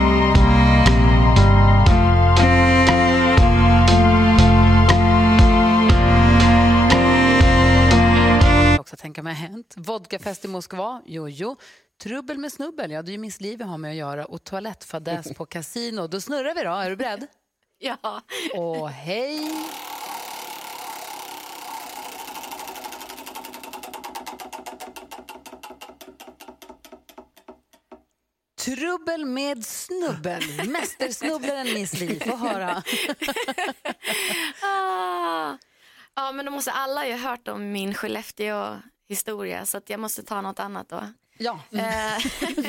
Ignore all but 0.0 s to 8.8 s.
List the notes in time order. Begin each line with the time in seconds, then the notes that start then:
Already playing: C2 C3 G3 D#5 A#5 C6
0.35 C2 G3 A#3, kick, closed hi-hat
0.85 A#1 C3, cross-stick, closed hi-hat
1.36 G1 G3, closed hi-hat
1.86 F1 F3 A3 A4 F5 C6, kick, closed hi-hat
2.37 F3 C4, closed hi-hat
2.87 F3, cross-stick, closed hi-hat
3.37 F1 F3 A#3, kick, closed hi-hat
3.88 F3 A3, closed hi-hat
4.38 F1 F3, closed hi-hat
4.88 F3 A3, cross-stick, closed hi-hat
5.38 F3, kick, closed hi-hat
5.89 F1 F2 C3 F3 A#3 D4 F4 A#4 D5, kick, closed hi-hat
6.39 F3 A#3 D4 F4, closed hi-hat
6.90 F2 C3 F3 A#3 C4 D4 F4, cross-stick, closed hi-hat
7.40 F1 F3 A#3 D4 F4, kick, closed hi-hat
7.65 F3 A#3 D4 F4
7.91 F3 A#3, closed hi-hat
8.15 F3 A#3 D4 F4
8.40 F1 F3 A#3 D4 F4, kick, closed hi-hat